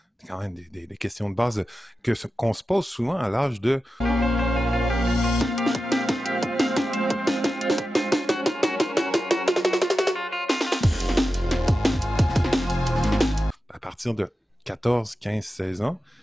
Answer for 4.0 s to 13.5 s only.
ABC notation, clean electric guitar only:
X:1
M:4/4
L:1/8
Q:1/4=177
K:Fm
V:1 name="Clean electric guitar"
G c c F F G F F | F G F G F G F f | G c c F F F G F | F _G F G F G F G |
F _G F G F F F F | z8 | z8 |]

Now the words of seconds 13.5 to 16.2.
à partir de 14, 15, 16 ans.